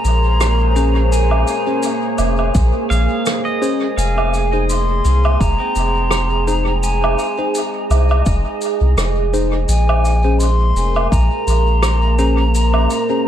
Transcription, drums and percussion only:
0.05 shaker soft
0.41 cross-stick medium
0.41 shaker medium
0.76 shaker soft
1.12 shaker medium
1.31 low woodblock medium
1.47 shaker medium
1.83 shaker medium
2.18 low woodblock medium
2.18 shaker medium
2.39 low woodblock medium
2.55 kick loud
2.55 shaker medium
2.91 shaker soft
3.26 cross-stick medium
3.26 shaker medium
3.62 shaker soft
3.98 shaker medium
4.18 low woodblock medium
4.34 shaker soft
4.69 shaker medium
5.05 shaker soft
5.25 low woodblock medium
5.41 kick loud
5.41 shaker medium
5.75 shaker medium
6.11 cross-stick medium
6.11 shaker medium
6.48 shaker soft
6.83 shaker medium
7.04 low woodblock medium
7.19 shaker soft
7.55 shaker medium
7.91 low woodblock medium
7.91 shaker soft
8.11 low woodblock medium
8.26 kick loud
8.26 shaker medium
8.61 shaker soft
8.98 cross-stick medium
8.98 shaker medium
9.34 shaker soft
9.69 shaker medium
9.89 low woodblock medium
10.05 shaker medium
10.40 shaker medium
10.76 shaker soft
10.96 low woodblock medium
11.12 kick loud
11.12 shaker medium
11.48 shaker soft
11.83 cross-stick loud
11.83 shaker medium
12.19 shaker soft
12.55 shaker medium
12.74 low woodblock medium
12.90 shaker medium

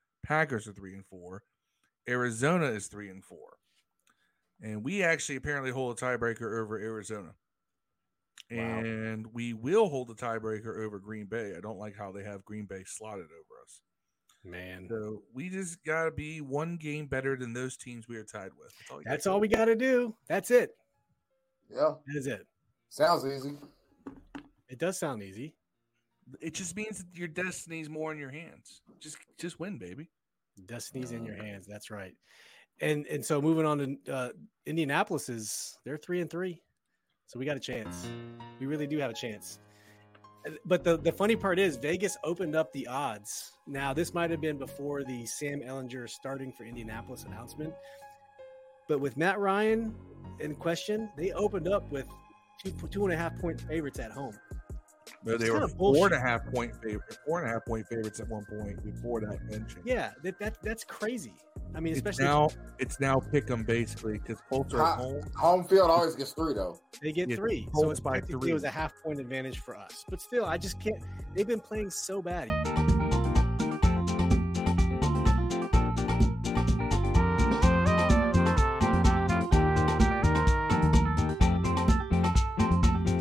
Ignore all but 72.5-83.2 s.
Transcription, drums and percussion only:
72.65 closed hi-hat soft
72.65 shekere medium
72.76 cross-stick medium
72.76 closed hi-hat soft
72.76 low agogo medium
72.88 kick medium
72.88 closed hi-hat soft
72.88 muted conga soft
72.88 high conga medium
72.88 low conga medium
72.88 shekere medium
73.11 cross-stick medium
73.11 closed hi-hat soft
73.11 low agogo medium
73.11 shekere medium
73.24 closed hi-hat soft
73.35 kick medium
73.35 cross-stick medium
73.35 closed hi-hat soft
73.35 low agogo medium
73.35 shekere loud
73.59 closed hi-hat medium
73.59 muted conga soft
73.59 high conga medium
73.59 shekere medium
73.71 closed hi-hat soft
73.82 kick medium
73.82 cross-stick medium
73.82 closed hi-hat soft
73.82 low agogo medium
73.82 shekere loud
74.07 closed hi-hat soft
74.07 muted conga soft
74.07 shekere medium
74.19 cross-stick medium
74.19 closed hi-hat medium
74.19 low agogo medium
74.31 kick medium
74.31 closed hi-hat medium
74.31 high conga medium
74.31 shekere medium
74.54 closed hi-hat soft
74.54 shekere medium
74.66 cross-stick medium
74.66 closed hi-hat medium
74.66 low agogo medium
74.79 kick medium
74.79 closed hi-hat soft
74.79 muted conga soft
74.79 shekere medium
75.02 cross-stick medium
75.02 closed hi-hat soft
75.02 high conga medium
75.02 low agogo medium
75.02 shekere medium
75.15 closed hi-hat soft
75.25 kick medium
75.25 cross-stick medium
75.25 closed hi-hat soft
75.25 high conga medium
75.25 low agogo medium
75.25 shekere loud
75.50 closed hi-hat soft
75.50 shekere medium
75.61 closed hi-hat soft
75.73 kick medium
75.73 cross-stick medium
75.73 closed hi-hat soft
75.73 low agogo medium
75.73 shekere loud
75.97 closed hi-hat soft
75.97 muted conga soft
75.97 shekere medium
76.08 cross-stick medium
76.08 closed hi-hat soft
76.08 low agogo medium
76.20 kick medium
76.20 closed hi-hat soft
76.20 high conga medium
76.20 shekere medium
76.45 closed hi-hat soft
76.45 shekere medium
76.55 cross-stick medium
76.55 closed hi-hat soft
76.55 low agogo medium
76.68 kick medium
76.68 closed hi-hat soft
76.68 muted conga soft
76.68 high conga medium
76.68 low conga medium
76.68 shekere medium
76.91 cross-stick medium
76.91 closed hi-hat soft
76.91 low agogo medium
76.91 shekere medium
77.04 closed hi-hat soft
77.15 kick medium
77.15 low agogo medium
77.15 shekere medium
77.39 kick medium
77.39 muted conga soft
77.39 high conga medium
77.39 low conga medium
77.39 shekere medium
77.51 snare medium
77.62 kick loud
77.62 cross-stick medium
77.62 closed hi-hat medium
77.62 muted conga soft
77.62 low agogo medium
77.62 shekere medium
77.86 closed hi-hat medium
77.86 muted conga soft
77.86 shekere medium
77.98 cross-stick medium
77.98 closed hi-hat medium
77.98 low agogo medium
77.98 shekere soft
78.10 kick medium
78.10 closed hi-hat soft
78.10 high conga loud
78.10 shekere medium
78.34 closed hi-hat soft
78.34 shekere loud
78.46 cross-stick medium
78.46 closed hi-hat medium
78.46 low agogo medium
78.46 shekere soft
78.57 kick medium
78.57 closed hi-hat soft
78.57 muted conga soft
78.57 shekere medium
78.81 cross-stick medium
78.81 closed hi-hat medium
78.81 high conga medium
78.81 low agogo medium
78.81 shekere medium
78.93 closed hi-hat medium
79.04 kick medium
79.04 cross-stick medium
79.04 closed hi-hat soft
79.04 high conga medium
79.04 low agogo medium
79.04 shekere medium
79.28 closed hi-hat soft
79.28 muted conga soft
79.28 shekere medium
79.41 closed hi-hat soft
79.52 kick medium
79.52 cross-stick medium
79.52 closed hi-hat soft
79.52 muted conga soft
79.52 low agogo medium
79.52 shekere medium
79.76 closed hi-hat soft
79.76 muted conga soft
79.76 shekere medium
79.88 cross-stick medium
79.88 closed hi-hat medium
79.88 low agogo medium
79.88 shekere soft
80.00 kick medium
80.00 closed hi-hat soft
80.00 high conga medium
80.00 shekere medium
80.23 closed hi-hat soft
80.23 shekere medium
80.35 cross-stick medium
80.35 closed hi-hat medium
80.35 low agogo medium
80.35 shekere soft
80.47 kick medium
80.47 closed hi-hat soft
80.47 muted conga soft
80.47 shekere medium
80.70 cross-stick medium
80.70 closed hi-hat soft
80.70 high conga medium
80.70 low conga medium
80.70 low agogo medium
80.70 shekere medium
80.82 closed hi-hat medium
80.93 kick medium
80.93 cross-stick medium
80.93 closed hi-hat medium
80.93 high conga medium
80.93 low conga medium
80.93 low agogo medium
80.93 shekere medium
81.17 closed hi-hat medium
81.17 muted conga soft
81.17 shekere medium
81.29 closed hi-hat medium
81.41 kick loud
81.41 cross-stick medium
81.41 closed hi-hat medium
81.41 muted conga soft
81.41 low agogo medium
81.41 shekere medium
81.65 closed hi-hat medium
81.65 muted conga soft
81.65 shekere medium
81.77 cross-stick medium
81.77 closed hi-hat medium
81.77 low agogo medium
81.77 shekere soft
81.88 kick medium
81.88 closed hi-hat medium
81.88 high conga medium
81.88 shekere medium
82.13 closed hi-hat medium
82.24 cross-stick medium
82.24 closed hi-hat medium
82.24 low agogo medium
82.24 shekere soft
82.36 kick medium
82.36 closed hi-hat soft
82.36 muted conga soft
82.36 shekere medium
82.59 cross-stick medium
82.59 closed hi-hat soft
82.59 high conga medium
82.59 low agogo medium
82.59 shekere loud
82.71 closed hi-hat soft
82.83 kick medium
82.83 cross-stick medium
82.83 closed hi-hat medium
82.83 high conga medium
82.83 low agogo medium
82.83 shekere medium
83.07 closed hi-hat medium
83.07 muted conga soft
83.07 shekere loud

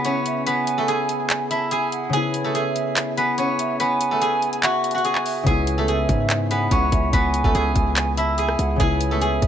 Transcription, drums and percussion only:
0.05 closed hi-hat medium
0.26 closed hi-hat medium
0.47 closed hi-hat medium
0.67 closed hi-hat medium
0.88 closed hi-hat medium
1.09 closed hi-hat medium
1.30 clap loud
1.30 closed hi-hat medium
1.51 closed hi-hat medium
1.71 closed hi-hat medium
1.92 closed hi-hat medium
2.13 closed hi-hat medium
2.34 closed hi-hat medium
2.55 closed hi-hat medium
2.76 closed hi-hat medium
2.97 clap loud
2.97 closed hi-hat medium
3.17 closed hi-hat medium
3.38 closed hi-hat medium
3.59 closed hi-hat medium
3.80 closed hi-hat medium
4.01 closed hi-hat medium
4.22 closed hi-hat medium
4.42 closed hi-hat soft
4.42 open hi-hat soft
4.53 closed hi-hat medium
4.63 clap loud
4.63 closed hi-hat medium
4.84 closed hi-hat medium
4.91 closed hi-hat medium
4.98 closed hi-hat soft
5.05 closed hi-hat medium
5.15 clap medium
5.26 open hi-hat medium
5.47 kick loud
5.47 closed hi-hat medium
5.67 closed hi-hat medium
5.88 closed hi-hat medium
6.09 kick medium
6.09 closed hi-hat medium
6.30 clap loud
6.30 closed hi-hat medium
6.51 closed hi-hat medium
6.71 kick medium
6.71 closed hi-hat medium
6.92 kick medium
6.92 closed hi-hat medium
7.13 kick loud
7.13 closed hi-hat medium
7.34 closed hi-hat medium
7.44 kick loud
7.55 closed hi-hat medium
7.76 kick medium
7.76 closed hi-hat medium
7.97 clap loud
7.97 closed hi-hat medium
8.17 closed hi-hat medium
8.38 closed hi-hat medium
8.49 cross-stick medium
8.59 closed hi-hat medium
8.80 kick loud
8.80 closed hi-hat medium
9.01 closed hi-hat medium
9.22 closed hi-hat medium
9.42 kick medium
9.42 closed hi-hat medium

